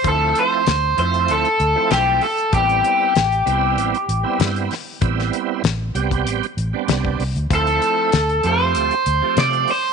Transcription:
<<
  \new Staff \with { instrumentName = "Overdriven electric guitar" } { \time 4/4 \key a \minor \tempo 4 = 96 a'8 c''4 c''8 a'4 g'8 a'8 | g'2. r4 | r1 | a'4. c''4. d''8 c''8 | }
  \new Staff \with { instrumentName = "Tonewheel organ" } { \time 4/4 \key a \minor <f a c' e'>4 r8 <f a c' e'>8. r8 <f a c' e'>8. r8 | <g b c' e'>4 r8 <g b c' e'>8. r8 <g b c' e'>8. r8 | <g b c' e'>4 r8 <g b c' g'>8. r8 <g b c' d'>8. r8 | <f a c' e'>4 r8 <f a c' g'>8. r8 <f a c' g'>8. r8 | }
  \new Staff \with { instrumentName = "Fingered electric bass" } { \clef bass \time 4/4 \key a \minor d,8 r8 d,8 f,8 d,16 r16 d,16 r16 b,,8 r8 | a,,8 r8 a,,8 c,8 a,,16 r16 a,,16 r16 g,8 r8 | a,,8 r8 a,,8 c,8 a,,16 r16 a,,16 r16 c,8 c,16 d,16 | d,8 r8 d,8 f,8 d,16 r16 d,16 r16 c8 r8 | }
  \new DrumStaff \with { instrumentName = "Drums" } \drummode { \time 4/4 <hh bd>8 hh8 <hh sn>8 hh16 hh16 hh16 hh16 hh8 <hh sn>8 hho16 hh16 | <hh bd>16 hh16 hh8 <hh sn>16 hh16 hh8 hh16 hh16 hh8 <hh sn>16 hh16 <hho sn>8 | <hh bd>16 sn16 hh8 <hh sn>8 hh16 <hh bd>16 hh16 hh16 hh8 <hh sn>16 bd16 hho16 hh16 | <hh bd>16 hh16 hh8 <hh sn>16 hh16 hh8 hh16 hh16 hh8 <hh sn>16 hh16 hho8 | }
>>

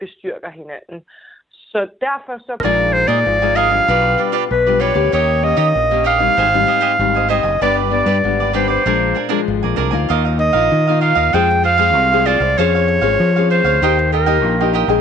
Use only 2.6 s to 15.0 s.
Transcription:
<<
  \new Staff \with { instrumentName = "Clarinet" } { \time 4/4 \key bes \mixolydian \tempo 4 = 97 d''8 c''16 d''8. f''4 r8 b'8 des''8 | des''8 ees''4 f''2 ees''8 | d''8 d''4 c''16 c''4 r4 r16 | \key ees \major r8 ees''4 f''8 g''8 f''4 d''8 |
des''4. c''4 bes'4 r8 | }
  \new Staff \with { instrumentName = "Cavaquinho" } { \time 4/4 \key bes \mixolydian <aes' bes' aes''>8. <aes' bes' ees'' aes''>16 r16 <bes' ees'' aes''>16 <aes' bes' ees'' aes''>16 <bes' ees'' aes''>16 <f' g' b' d''>8 <f' g' b' d''>16 <f' g' b' d''>16 r16 <g' b' d''>16 <f' g' b' d''>16 <g' b' d''>16 | <ees' g' des'' ees''>8. <ees' g' des'' ees''>16 r16 <g' des'' ees''>16 <ees' g' des'' ees''>16 <g' des'' ees''>16 <g' c'' ees'' aes''>8 <g' c'' ees'' aes''>16 <g' c'' ees'' aes''>16 r16 <c'' ees'' aes''>16 <g' c'' ees'' aes''>16 <c'' ees'' aes''>16 | <d' g' b' d''>8. <d' g' b' d''>16 r16 <g' b' d''>16 <d' g' b' d''>16 <g' b' d''>16 <d' bes' d'' aes''>8 <d' bes' d'' aes''>16 <d' bes' d'' aes''>16 r16 <bes' d'' aes''>16 <d' bes' d'' aes''>16 <bes' d'' aes''>16 | \key ees \major <f' bes' ees'' f''>16 <bes' ees'' f''>16 r16 <bes' ees'' f''>8 <bes' ees'' f''>16 <f' bes' ees'' f''>16 <bes' ees'' f''>16 <f' aes' c'' f''>16 r16 <f' aes' c'' f''>16 <aes' c'' f''>8 <aes' c'' f''>16 <f' aes' c'' f''>16 <aes' c'' f''>16 |
<f' c'' des'' f''>16 <c'' des'' f''>16 r16 <c'' des'' f''>8 <c'' des'' f''>16 <f' c'' des'' f''>16 <c'' des'' f''>16 <g' bes' ees'' g''>16 r16 <g' bes' ees'' g''>16 <bes' ees'' g''>8 <bes' ees'' g''>16 <g' bes' ees'' g''>16 <bes' ees'' g''>16 | }
  \new Staff \with { instrumentName = "Nylon-string guitar" } { \time 4/4 \key bes \mixolydian << { <aes ees' f'>8. <aes ees' f'>8 <aes ees' f'>8 <g d' f'>8. <g d' f'>8 r16 <g d' f'>8 <bes des' g'>16~ | <bes des' g'>8 <bes des' g'>8. <bes des' g'>8 <g c' ees'>8 <g c' ees'>8. <g c' ees'>8 <g c' ees'>8 | <g b d'>16 r16 <g b d'>16 r16 <g b d'>8 <g b d'>8 <f aes d'>8 r16 <f aes d'>4 <bes ees' f'>16~ | \key ees \major <bes ees' f'>8 r16 <bes ees' f'>8 <bes ees' f'>8. <aes c' aes'>8 r16 <aes c' aes'>8 <aes c' aes'>8. |
<des' aes'>8. <c' des' aes'>8 <c' des' aes'>8. <bes ees' g'>8. <bes ees' g'>8 <bes ees' g'>8 <aes c' aes'>16 | } \\ { bes,4 f4 b,4 b,4 | ees4 bes,4 aes,4 ees4 | g,4 d4 bes,4 f,4 | ees4 bes,4 f4 c4 |
f4 f4 ees4 bes,4 | } >> }
  \new Staff \with { instrumentName = "Fingered electric bass" } { \clef bass \time 4/4 \key bes \mixolydian bes,,8. bes,16 aes,,4 b,,8 r8 b,,8. d,16 | ees,8. ees16 bes,,4 aes,,8 r8 aes,,8. fis,,16 | g,,8. g,16 aes,,4 bes,,8 r8 aes,,16 bes,,16 c,16 d,16 | \key ees \major ees,8. bes,,16 ees8. ees,16 f,4 c,8. c,16 |
f,8. aes,,16 f8. d,16 ees,4 bes,,8. bes,,16 | }
>>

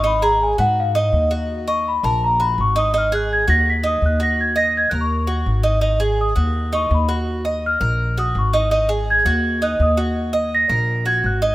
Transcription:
<<
  \new Staff \with { instrumentName = "Celesta" } { \time 4/4 \key ees \minor \tempo 4 = 166 ces'''8 bes''8 aes''8 ges''8 f''8 r4. | r8 des'''8 ces'''8 a''8 bes''8 ces'''8 des'''8 ees'''8 | f'''8 ges'''8 aes'''8 bes'''8 ces''''8 ees'''8 ges'''8 bes'''8 | aes'''8 bes'''8 \tuplet 3/2 { aes'''8 ges'''8 des'''8~ } des'''4 r4 |
r4 ees'''4. des'''8 ces'''8 r8 | r4 f'''4. ees'''8 des'''8 r8 | r4 aes'''4. ges'''8 ees'''8 r8 | r4 bes'''4. aes'''8 ges'''8 r8 | }
  \new Staff \with { instrumentName = "Cuban tres" } { \time 4/4 \key ees \minor ees'8 aes'4 ges'4 ees'4 ges'8~ | ges'8 ees''4 bes'4 ges'4 ees'8 | ees'8 aes'4 ges'4 ees'4 ges'8~ | ges'8 ees''4 bes'4 ges'4 ees'8 |
ees'8 aes'4 ges'4 ees'4 ges'8~ | ges'8 ees''4 bes'4 ges'4 ees'8 | ees'8 aes'4 ges'4 ees'4 ges'8~ | ges'8 ees''4 bes'4 ges'4 ees'8 | }
  \new Staff \with { instrumentName = "Upright bass" } { \clef bass \time 4/4 \key ees \minor aes,,4. aes,4. ees,4~ | ees,4. bes,,4. aes,,4~ | aes,,4. ees,4. ees,4~ | ees,4. ees,4. aes,,4~ |
aes,,4. ees,4. ees,4~ | ees,4. bes,,4. aes,,4~ | aes,,4. ees,4. ees,4~ | ees,4. bes,,4. aes,,4 | }
>>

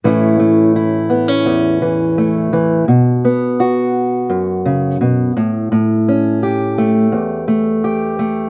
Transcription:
\new Staff \with { instrumentName = "Steel-string acoustic guitar" } { \time 4/4 \key a \mixolydian \tempo 4 = 85 << { <e a cis' e'>8 a8 e'8 b16 cis'4~ cis'16 a4 | r8 b8 fis'2~ fis'8 r8 | r8 cis'8 g'8 a4 a8 g'8 a8 | } \\ { a,2 e,8 e4 e8 | b,2 fis,8 cis8 b,8 a,8 | a,2 e,2 | } >> }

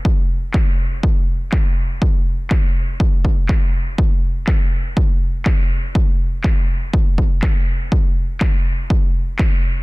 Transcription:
\new DrumStaff \with { instrumentName = "Drums" } \drummode { \time 4/4 \tempo 4 = 122 bd4 <hc bd>4 bd4 <hc bd>4 | bd4 <hc bd>4 bd8 bd8 <hc bd>4 | bd4 <hc bd>4 bd4 <hc bd>4 | bd4 <hc bd>4 bd8 bd8 <hc bd>4 |
bd4 <hc bd>4 bd4 <hc bd>4 | }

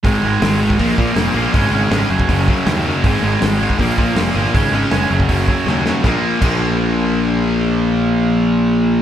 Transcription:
<<
  \new Staff \with { instrumentName = "Distorted electric guitar" } { \clef bass \time 4/4 \key bes \minor \tempo 4 = 160 <aes, ees aes>8 <aes, ees aes>8 <aes, ees aes>8 <aes, ees aes>8 <bes, f bes>8 <bes, f bes>8 <bes, f bes>8 <bes, f bes>8 | <des aes des'>8 <des aes des'>8 <des aes des'>8 <ges, des ges>8 <ges, des ges>8 <ges, des ges>8 <ges, des ges>8 <ges, des ges>8 | <aes, ees aes>8 <aes, ees aes>8 <aes, ees aes>8 <aes, ees aes>8 <bes, f bes>8 <bes, f bes>8 <bes, f bes>8 <bes, f bes>8 | <des aes des'>8 <des aes des'>8 <des aes des'>8 <ges, des ges>8 <ges, des ges>8 <ges, des ges>8 <ges, des ges>8 <ges, des ges>8 |
<bes, f bes>8 r8 <bes, f bes>2.~ | <bes, f bes>1 | }
  \new Staff \with { instrumentName = "Distorted electric guitar" } { \clef bass \time 4/4 \key bes \minor <aes, ees aes>8 <aes, ees aes>8 <aes, ees aes>8 <aes, ees aes>8 <bes, f bes>8 <bes, f bes>8 <bes, f bes>8 <bes, f bes>8 | <des aes des'>8 <des aes des'>8 <des aes des'>8 <ges, des ges>8 <ges, des ges>8 <ges, des ges>8 <ges, des ges>8 <ges, des ges>8 | <aes, ees aes>8 <aes, ees aes>8 <aes, ees aes>8 <aes, ees aes>8 <bes, f bes>8 <bes, f bes>8 <bes, f bes>8 <bes, f bes>8 | <des aes des'>8 <des aes des'>8 <des aes des'>8 <ges, des ges>8 <ges, des ges>8 <ges, des ges>8 <ges, des ges>8 <ges, des ges>8 |
<bes, f bes>8 r8 <bes, f bes>2.~ | <bes, f bes>1 | }
  \new Staff \with { instrumentName = "Distorted electric guitar" } { \clef bass \time 4/4 \key bes \minor <aes, ees aes>8 <aes, ees aes>8 <aes, ees aes>8 <aes, ees aes>8 <bes, f bes>8 <bes, f bes>8 <bes, f bes>8 <bes, f bes>8 | <des aes des'>8 <des aes des'>8 <des aes des'>8 <ges, des ges>8 <ges, des ges>8 <ges, des ges>8 <ges, des ges>8 <ges, des ges>8 | <aes, ees aes>8 <aes, ees aes>8 <aes, ees aes>8 <aes, ees aes>8 <bes, f bes>8 <bes, f bes>8 <bes, f bes>8 <bes, f bes>8 | <des aes des'>8 <des aes des'>8 <des aes des'>8 <ges, des ges>8 <ges, des ges>8 <ges, des ges>8 <ges, des ges>8 <ges, des ges>8 |
<bes, f bes>8 r8 <bes, f bes>2.~ | <bes, f bes>1 | }
  \new Staff \with { instrumentName = "Picked electric bass" } { \clef bass \time 4/4 \key bes \minor aes,,8 aes,,8 aes,,4 bes,,8 bes,8 f,,8 bes,,8 | aes,,8 aes,,8 aes,,8 ges,,8 ges,,4 ees,4 | aes,,8 aes,,8 aes,,4 bes,,8 bes,8 f,,8 g,,8 | aes,,8 aes,,8 f,,8 ges,,8 ges,,4 ees,4 |
bes,,8 r8 bes,,2.~ | bes,,1 | }
  \new DrumStaff \with { instrumentName = "Drums" } \drummode { \time 4/4 <hho bd>4 <hho sn>8. bd16 <hho bd>8 bd8 <hho sn>4 | <hho bd>4 <hho sn>8. bd16 <hho bd>8 bd8 <hho sn>4 | <hho bd>4 <hho sn>8. bd16 <hho bd>8 bd8 <hho sn>4 | <hho bd>4 <hho sn>8. bd16 <hho bd>8 bd8 sn8 sn8 |
<bd sn>4 <cymc bd>4 r4 r4 | r4 r4 r4 r4 | }
>>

